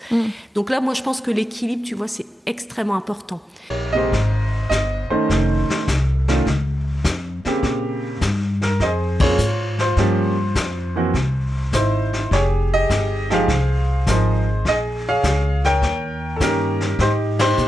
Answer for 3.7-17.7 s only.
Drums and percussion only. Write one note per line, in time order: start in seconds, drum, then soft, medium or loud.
4.12 brush sweep soft
4.12 kick soft
4.12 snare soft
4.71 kick soft
4.71 snare medium
4.71 hi-hat pedal soft
5.29 brush sweep soft
5.29 kick soft
5.29 snare soft
5.70 snare soft
5.88 kick soft
5.88 snare medium
5.88 hi-hat pedal soft
6.28 snare soft
6.46 brush sweep soft
6.46 kick soft
6.46 snare soft
7.04 kick soft
7.04 snare medium
7.04 hi-hat pedal soft
7.45 snare soft
7.63 brush sweep soft
7.63 kick soft
7.63 snare soft
8.21 kick soft
8.21 snare medium
8.21 hi-hat pedal medium
8.62 snare soft
8.80 brush sweep soft
8.80 kick soft
8.80 snare soft
9.20 kick medium
9.20 ride medium
9.38 hi-hat pedal medium
9.78 snare soft
9.97 brush sweep soft
9.97 kick soft
9.97 snare soft
10.55 kick soft
10.55 snare medium
10.55 hi-hat pedal medium
11.14 brush sweep soft
11.14 kick soft
11.14 snare soft
11.73 kick soft
11.73 snare medium
11.73 hi-hat pedal medium
12.13 snare soft
12.31 brush sweep soft
12.31 kick soft
12.31 snare soft
12.90 kick soft
12.90 snare medium
12.90 hi-hat pedal soft
13.30 snare soft
13.48 brush sweep soft
13.48 kick soft
13.48 snare soft
14.06 kick soft
14.06 snare medium
14.06 hi-hat pedal soft
14.65 brush sweep soft
14.65 kick soft
14.65 snare soft
15.23 kick soft
15.23 snare medium
15.23 hi-hat pedal medium
15.64 snare soft
15.82 brush sweep soft
15.82 kick soft
15.82 snare soft
16.40 kick soft
16.40 snare medium
16.40 hi-hat pedal medium
16.80 snare soft
16.99 brush sweep soft
16.99 kick soft
16.99 snare soft
17.39 snare medium
17.39 ride medium
17.57 hi-hat pedal soft